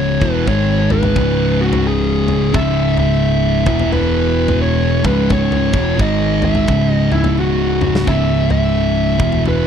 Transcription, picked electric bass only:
0.00 0.18 C#1 medium
0.22 0.46 E1 medium
0.47 1.13 G#1 medium
1.16 2.51 C#1 loud
2.55 3.63 C#1 medium
3.67 5.01 E1 medium
5.04 5.70 C#1 loud
5.74 5.98 E1 medium
6.00 6.65 G#1 medium
6.68 8.03 C#1 medium
8.07 9.16 C#1 loud
9.20 9.67 E1 medium

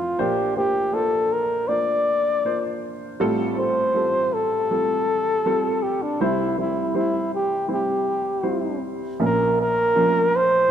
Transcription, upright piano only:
0.00 0.15 F1 medium
0.00 0.15 F2 medium
0.00 0.21 F3 soft
0.00 0.21 A3 medium
0.00 0.21 C4 soft
0.00 0.19 C5 medium
0.19 3.15 A#1 soft
0.19 3.16 A#2 soft
0.19 0.53 A#3 medium
0.19 0.53 D4 medium
0.19 0.53 F4 medium
0.19 0.53 C5 medium
0.57 0.91 A#3 soft
0.57 0.91 D4 soft
0.57 0.91 F4 soft
0.57 0.91 C5 medium
0.92 1.61 A#3 medium
0.92 1.61 D4 soft
0.92 1.62 F4 medium
0.92 1.62 C5 medium
1.69 2.37 A#3 medium
1.69 2.37 D4 soft
1.69 2.37 F4 soft
1.69 2.37 C5 medium
2.45 3.12 A#3 medium
2.45 3.13 D4 soft
2.45 3.13 F4 soft
2.45 3.13 C5 medium
3.20 6.16 A1 medium
3.20 6.16 A2 medium
3.20 3.54 G3 medium
3.20 3.54 C4 medium
3.20 3.54 F4 medium
3.20 3.54 A4 medium
3.57 3.91 G3 soft
3.57 3.91 C4 soft
3.57 3.91 F4 soft
3.57 3.92 A4 soft
3.95 4.62 G3 medium
3.95 4.63 C4 soft
3.95 4.63 F4 medium
3.95 4.63 A4 medium
4.71 5.38 G3 medium
4.71 5.38 C4 soft
4.71 5.38 F4 soft
4.71 5.38 A4 medium
5.46 6.13 G3 medium
5.46 6.13 C4 medium
5.46 6.13 F4 medium
5.46 6.13 A4 medium
6.21 9.17 C2 soft
6.21 9.16 C3 soft
6.21 6.54 G3 medium
6.21 6.54 C4 medium
6.21 6.54 E4 medium
6.21 6.54 C5 medium
6.58 6.91 G3 soft
6.58 6.91 C4 soft
6.58 6.92 E4 soft
6.58 6.92 C5 soft
6.94 7.62 G3 medium
6.94 7.62 C4 soft
6.94 7.62 E4 soft
6.94 7.63 C5 medium
7.68 8.37 G3 soft
7.68 8.37 C4 soft
7.68 8.37 E4 soft
7.68 8.37 C5 medium
8.43 9.12 G3 medium
8.43 9.12 C4 soft
8.43 9.12 E4 soft
8.43 9.12 C5 medium
9.20 10.66 A#1 medium
9.20 10.66 A#2 medium
9.20 9.88 F3 medium
9.20 9.88 A#3 medium
9.20 9.88 C#4 medium
9.20 9.88 A#4 medium
9.96 10.63 F3 medium
9.96 10.63 A#3 medium
9.96 10.63 C#4 medium
9.96 10.63 A#4 medium

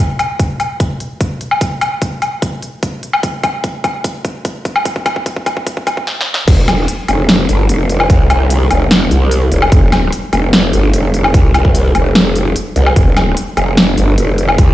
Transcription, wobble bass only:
6.48 6.87 F1 loud
7.08 7.47 F1 loud
7.49 7.68 G1 loud
7.69 8.08 F1 loud
8.10 8.69 C2 loud
8.71 9.10 F1 loud
9.11 9.50 C2 loud
9.52 9.70 F1 loud
9.72 10.11 F1 loud
10.33 10.72 F1 loud
10.73 10.92 G1 loud
10.94 11.33 F1 loud
11.34 11.93 C2 loud
11.95 12.54 F1 loud
12.76 12.95 C2 medium
12.96 13.35 F1 loud
13.57 13.96 F1 loud
13.98 14.16 G1 loud
14.18 14.57 F1 loud
14.58 14.73 C2 loud

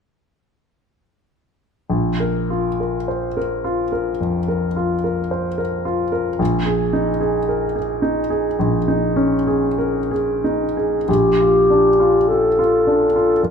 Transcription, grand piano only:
1.90 4.17 A#1 soft
2.20 2.68 A#4 soft
2.50 2.97 F4 soft
2.80 3.26 A#4 soft
3.08 3.37 C5 soft
3.37 3.82 A#4 soft
3.64 4.10 F4 soft
3.92 4.37 A#4 soft
4.21 4.65 F2 soft
4.48 4.93 A#4 soft
4.76 5.21 F4 soft
5.04 5.48 A#4 soft
5.31 5.59 C5 soft
5.58 6.02 A#4 soft
5.85 6.29 F4 soft
6.12 6.40 A#4 soft
6.39 8.55 A#1 soft
6.66 7.10 G#4 soft
6.93 7.37 D#4 soft
7.21 7.64 G#4 soft
7.49 7.76 A#4 soft
7.76 8.20 G#4 soft
8.02 8.48 D#4 soft
8.30 8.76 G#4 soft
8.59 11.04 A#1 soft
8.88 9.35 D#4 soft
9.16 9.65 C#4 soft
9.47 9.97 G#4 soft
9.79 10.10 A#4 soft
10.11 10.64 G#4 soft
10.44 10.96 D#4 soft
10.77 11.08 G#4 soft
11.09 13.39 A#1 soft
11.40 11.87 F4 soft
11.70 12.17 D4 soft
12.00 12.46 F4 soft
12.30 12.58 G4 soft
12.59 13.04 F4 soft
12.87 13.32 D4 soft
13.16 13.50 F4 soft
13.43 13.50 F2 soft

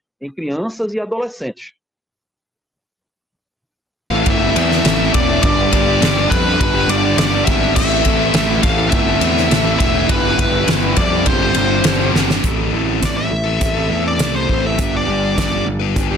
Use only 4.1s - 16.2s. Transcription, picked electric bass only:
4.10 4.22 A1 medium
4.26 4.51 G1 medium
4.56 4.80 E2 loud
4.84 5.09 A1 loud
5.14 5.39 E1 medium
5.43 5.68 G1 loud
5.72 5.97 G1 medium
6.00 6.26 G1 loud
6.31 6.56 F2 medium
6.60 6.85 G1 loud
6.88 7.13 G1 medium
7.17 7.42 G1 loud
7.47 7.76 G#1 loud
7.76 8.01 A1 loud
8.05 8.30 A1 medium
8.34 8.59 A1 loud
8.63 8.88 A1 medium
8.92 9.17 G1 medium
9.21 9.46 E2 loud
9.51 9.76 A1 medium
9.80 10.05 E1 medium
10.09 10.34 G1 medium
10.39 10.64 G1 medium
10.67 10.92 G1 medium
10.97 11.27 F2 medium
11.26 11.51 G1 medium
11.56 11.80 G1 medium
11.84 12.10 G1 loud
12.14 12.39 G1 medium
12.44 12.72 A1 medium
12.73 13.01 A1 medium
13.02 13.30 A1 medium
13.31 13.60 A1 medium
13.61 13.89 A1 medium
13.90 14.18 E2 medium
14.20 14.48 C2 medium
14.49 14.77 A1 medium
14.79 15.06 G1 medium
15.07 15.35 G1 medium
15.38 15.65 G1 medium
15.65 15.94 G1 medium
15.96 16.17 G1 loud

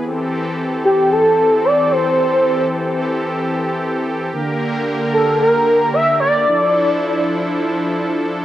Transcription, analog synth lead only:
0.85 1.09 G4 medium
1.11 1.66 A4 loud
1.65 1.93 D5 loud
1.92 2.99 C5 loud
5.13 5.38 A4 medium
5.40 5.90 A#4 medium
5.93 6.18 E5 loud
6.20 7.23 D5 loud

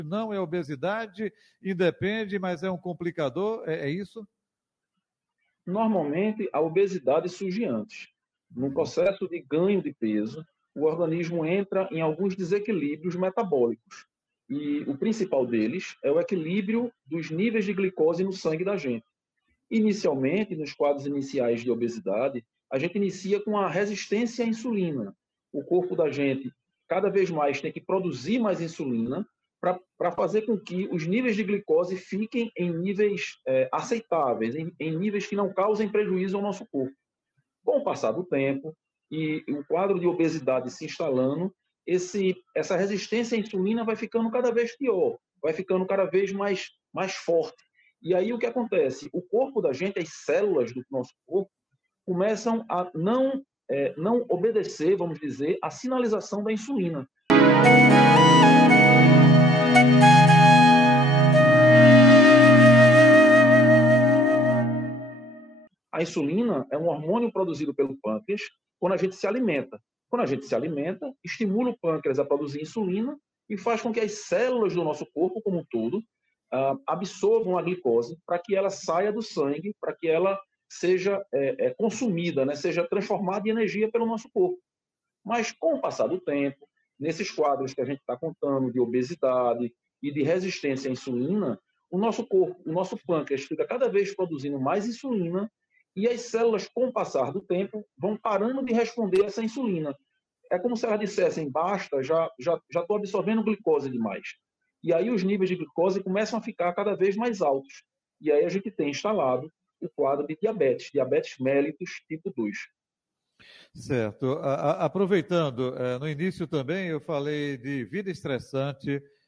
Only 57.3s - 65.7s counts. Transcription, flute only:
57.64 57.88 F#5 loud
57.90 58.18 G#5 loud
58.16 58.44 B5 loud
58.43 58.69 G#5 loud
58.70 59.06 F#5 medium
59.75 59.81 F#5 loud
60.01 60.25 G#5 loud
60.28 61.02 G#5 loud
61.33 64.61 D#5 loud

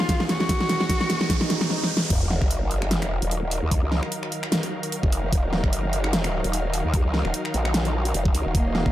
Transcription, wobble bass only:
2.10 2.40 D#1 loud
2.42 2.98 F#1 loud
2.98 3.20 F1 loud
3.22 3.61 D#1 loud
3.62 3.81 D#2 medium
3.82 4.01 C#2 loud
5.03 5.31 F1 loud
5.33 5.62 D#1 loud
5.64 6.43 F#1 loud
6.44 6.83 D#1 loud
6.85 7.03 D#2 medium
7.05 7.23 C#2 loud
7.25 7.32 D#1 loud
7.54 8.13 A#1 medium
8.14 8.33 F1 loud
8.35 8.44 C#2 loud
8.46 8.53 D#1 medium
8.55 8.84 D#1 loud
8.86 8.91 F#1 loud

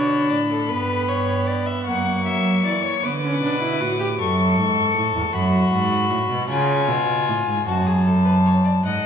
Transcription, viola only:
0.00 0.66 D4 medium
0.71 1.89 B3 medium
1.87 3.03 A#3 medium
3.04 3.12 B3 medium
3.25 3.43 C#4 medium
3.43 3.61 D4 medium
3.62 3.82 E4 medium
3.80 3.99 F#4 medium
4.00 4.08 G4 medium

